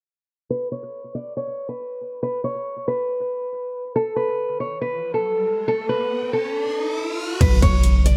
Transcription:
0.50 B4
0.72 C#5
1.15 D5
1.37 C#5
1.69 B4
2.23 B4
2.44 C#5
2.88 B4
3.96 A4, riser
4.16 B4
4.60 C#5
4.81 B4
5.14 A4
5.68 A4
5.89 B4
6.33 A4
7.41 B1 B4, kick, closed hi-hat, crash, impact
7.62 B1 C#5, kick, closed hi-hat
7.83 closed hi-hat
8.06 D5, closed hi-hat

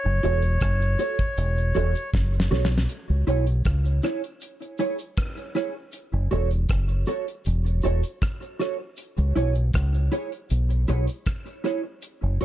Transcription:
Already playing: C#5
0.06 F#1
0.23 E1 F#4 A4 C#5, closed hi-hat, cabasa
0.42 closed hi-hat
0.60 F#1, kick, cross-stick, closed hi-hat
0.81 cabasa
0.99 F#4 A4 C#5, closed hi-hat, cabasa
1.19 kick, closed hi-hat
1.37 E1, closed hi-hat, cabasa
1.58 closed hi-hat
1.74 E1 F#4 A4 C#5, closed hi-hat, cabasa
1.95 closed hi-hat, cabasa
2.14 F#1, kick, snare
2.33 cabasa
2.40 snare
2.51 B1 F#4 A4 C#5, snare, cabasa
2.65 snare
2.71 muted clean electric guitar stroke
2.78 snare
2.88 closed hi-hat, cabasa
3.10 C#2
3.27 B1 E4 G#4 C#5, closed hi-hat, cabasa
3.47 closed hi-hat
3.65 C#2, kick, cross-stick, closed hi-hat
3.85 cabasa
4.02 E4 G#4 C#5, cross-stick, closed hi-hat, cabasa
4.24 closed hi-hat
4.41 closed hi-hat, cabasa
4.62 closed hi-hat
4.78 E4 G#4 C#5, closed hi-hat, cabasa
4.99 closed hi-hat, cabasa
5.17 kick, cross-stick, closed hi-hat
5.37 closed hi-hat, cabasa
5.55 E4 G#4 C#5, cross-stick, closed hi-hat, cabasa
5.92 closed hi-hat, cabasa
6.13 F#1
6.31 E1 F#4 A4 C#5, closed hi-hat, cabasa
6.51 closed hi-hat
6.69 F#1, kick, cross-stick, closed hi-hat
6.88 cabasa
7.06 F#4 A4 C#5, closed hi-hat, cabasa
7.28 closed hi-hat
7.45 E1, closed hi-hat, cabasa
7.66 closed hi-hat
7.82 E1 F#4 A4 C#5, closed hi-hat, cabasa
8.03 closed hi-hat, cabasa
8.22 kick, cross-stick, closed hi-hat
8.41 closed hi-hat, cabasa
8.59 F#4 A4 C#5, cross-stick, closed hi-hat, cabasa
8.80 muted clean electric guitar stroke
8.97 closed hi-hat, cabasa
9.18 C#2
9.36 B1 E4 G#4 C#5, closed hi-hat, cabasa
9.55 closed hi-hat
9.74 C#2, kick, cross-stick, closed hi-hat
9.94 cabasa
10.12 E4 G#4 C#5, closed hi-hat, cabasa
10.32 closed hi-hat
10.50 B1, closed hi-hat, cabasa
10.70 closed hi-hat
10.87 B1 E4 G#4 C#5, closed hi-hat, cabasa
11.07 muted clean electric guitar stroke, closed hi-hat, cabasa
11.26 kick, cross-stick, closed hi-hat
11.46 closed hi-hat, cabasa
11.64 E4 G#4 C#5, cross-stick, closed hi-hat, cabasa
11.84 muted clean electric guitar stroke
12.02 closed hi-hat, cabasa
12.23 F#1
12.41 F#4, closed hi-hat

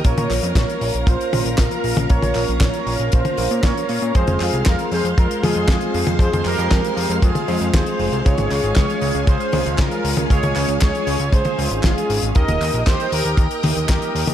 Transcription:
Already playing: A#4
0.04 A#1 A#3 C#4 F4 A#4 C#5 F5 A#5, kick, closed hi-hat
0.17 A#2, closed hi-hat, high tom
0.30 A#1, clap, open hi-hat
0.43 F2, closed hi-hat
0.55 A#1 A#4 C#5, kick, snare, clap, closed hi-hat
0.69 closed hi-hat
0.81 A#1, open hi-hat
0.94 A#1, closed hi-hat
1.07 A#1 F4 C5, kick, closed hi-hat
1.21 closed hi-hat
1.33 A#1 A#3 C#4 F4 A#4, open hi-hat, high tom
1.45 A#1, closed hi-hat
1.58 A#1 F4 A#4, kick, snare, clap, closed hi-hat
1.71 closed hi-hat
1.84 A#1, open hi-hat
1.97 A#1, closed hi-hat, high tom
2.10 A#1 A#3 C#4 F4 A#4 C#5, kick, closed hi-hat
2.22 A#1, closed hi-hat, high tom
2.35 A#1, clap, open hi-hat
2.48 A#1, closed hi-hat
2.61 A#1 A#4 C#5, kick, snare, clap, closed hi-hat
2.73 closed hi-hat
2.87 A#1, open hi-hat
2.99 A#1, closed hi-hat
3.12 A#1 F4 C5, kick, closed hi-hat
3.25 closed hi-hat, high tom
3.37 A#1 A#3 C#4 F4 A#4, open hi-hat
3.51 A#2, closed hi-hat
3.63 A#2 A#4 C#5, kick, snare, clap, closed hi-hat
3.77 closed hi-hat
3.89 A#2 A#4 C#5, open hi-hat
4.02 A#2, closed hi-hat
4.15 F2 G#3 C4 F4 G#4 C5 C6, kick, closed hi-hat
4.27 F1, closed hi-hat, high tom
4.40 F2 F4 G#4, clap, open hi-hat
4.53 C2, closed hi-hat
4.66 F2 F4 A#4, kick, snare, clap, closed hi-hat
4.79 closed hi-hat
4.92 F2 G#4 C5, open hi-hat
5.04 F2, closed hi-hat
5.17 F2 F4 A#4, kick, closed hi-hat
5.31 closed hi-hat
5.43 F2 G#3 C4 F4 G#4, open hi-hat, high tom
5.55 F2, closed hi-hat
5.68 F2 F4 G#4, kick, snare, clap, closed hi-hat
5.81 closed hi-hat
5.94 F2, open hi-hat
6.07 F2, closed hi-hat, high tom
6.19 F2 G#3 C4 F4 G#4 C5, kick, closed hi-hat
6.33 F2, closed hi-hat, high tom
6.45 F2 G4 A#4, clap, open hi-hat
6.58 F2, closed hi-hat
6.71 F2, kick, snare, clap, closed hi-hat
6.84 closed hi-hat
6.97 F2, open hi-hat
7.10 F2, closed hi-hat
7.22 F2 F4 G#4, kick, closed hi-hat
7.35 closed hi-hat, high tom
7.48 F2 G#3 C4 F4 G#4, open hi-hat
7.61 F2, closed hi-hat
7.74 D#2 G#4 C5, kick, snare, clap, closed hi-hat
7.86 closed hi-hat
7.99 F1, open hi-hat
8.12 C2, closed hi-hat
8.25 C#2 G#3 C#4 F4 G#4 C#5 G#5, kick, closed hi-hat
8.38 G#1, closed hi-hat, high tom
8.51 C#2, clap, open hi-hat
8.63 G#1, closed hi-hat
8.76 C#2 G#4 C#5, kick, snare, clap, closed hi-hat
8.90 closed hi-hat
9.01 C#2, open hi-hat
9.15 C#2, closed hi-hat
9.27 C#2 G#4 C5, kick, closed hi-hat
9.40 closed hi-hat
9.52 C#2 G#3 C#4 F4 G#4, open hi-hat, high tom
9.66 C#2, closed hi-hat
9.78 C#2 F4 A#4, kick, snare, clap, closed hi-hat
9.91 closed hi-hat
10.04 C#2, open hi-hat
10.17 C#2, closed hi-hat, high tom
10.30 C#2 G#3 C#4 F4 G#4 C#5, kick, closed hi-hat
10.43 C#2, closed hi-hat, high tom
10.56 C#2, clap, open hi-hat
10.68 C#2, closed hi-hat
10.80 C#2 G#4 C#5, kick, snare, clap, closed hi-hat
10.95 closed hi-hat
11.07 C#2, open hi-hat
11.20 C#2, closed hi-hat
11.32 C#2 G#4 C5, kick, closed hi-hat
11.45 closed hi-hat, high tom
11.58 C#2 G#3 C#4 F4 G#4, open hi-hat
11.71 G#1, closed hi-hat
11.83 G#1 F4 G#4, kick, snare, clap, closed hi-hat
11.98 closed hi-hat
12.10 G#1, open hi-hat
12.23 G#1, closed hi-hat
12.35 D#2 A#3 D#4 G4 A#4 D#5 G5 D#6, kick, closed hi-hat
12.48 D#1, closed hi-hat, high tom
12.61 D#2, clap, open hi-hat
12.74 A#1, closed hi-hat
12.87 D#2 G4 C5, kick, snare, clap, closed hi-hat
13.00 closed hi-hat
13.12 D#2 G4 A#4, open hi-hat
13.25 D#2, closed hi-hat
13.37 D#2, kick, closed hi-hat
13.51 closed hi-hat
13.63 D#2 A#3 D#4 G4 A#4, open hi-hat, high tom
13.76 D#2, closed hi-hat
13.89 D#2 G4 A#4, kick, snare, clap, closed hi-hat
14.02 closed hi-hat
14.15 D#2, open hi-hat
14.27 D#2, closed hi-hat, high tom

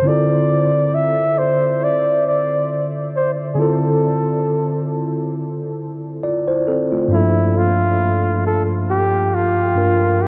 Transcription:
0.02 D3 C4 E4
0.07 F4 A4 D5
0.94 E5
1.38 C5
1.83 D5
2.27 D5
3.16 C5
3.54 D3 C4 G#4
3.58 E4 F4 A4
6.23 F4 D5
6.48 E4 C5
6.68 C4 A4
6.92 A3 F4
7.08 G2 A#3 D4
7.13 F3 E4 A4
7.57 F4
8.46 A4
8.90 G4
9.34 F4
9.75 G2 A#3 D4 F4 A#4
10.22 G4

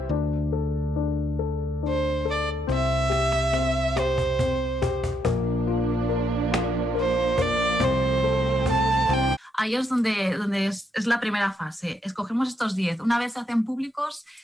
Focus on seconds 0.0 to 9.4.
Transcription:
Already playing: C4 G4 C5
0.09 D2 D4
0.52 A4
0.96 D4
1.39 A4
1.83 D4
1.88 C5
2.25 A4
2.31 D5
2.67 C2 C4, cajon slap
2.73 E5
3.10 G4, cajon slap
3.32 cajon slap
3.53 C4, cajon slap
3.96 G4 C5, cajon slap
4.18 cajon bass
4.39 C4, cajon bass
4.82 G4, cajon bass
5.04 cajon bass
5.23 A#1 F3 A#3 D4, cajon bass
5.67 F4, cajon slap
6.09 A#4, cajon slap
6.52 F4, cajon slap
6.95 A#4, cajon slap
7.00 C5
7.38 A#3 D5, cajon bass
7.79 C2 A3 C4, cajon bass
7.84 C5
8.24 A4
8.66 C4, cajon bass
8.70 A5
9.09 C2 E3 C4 D4, cajon slap
9.14 G5
9.32 cajon slap

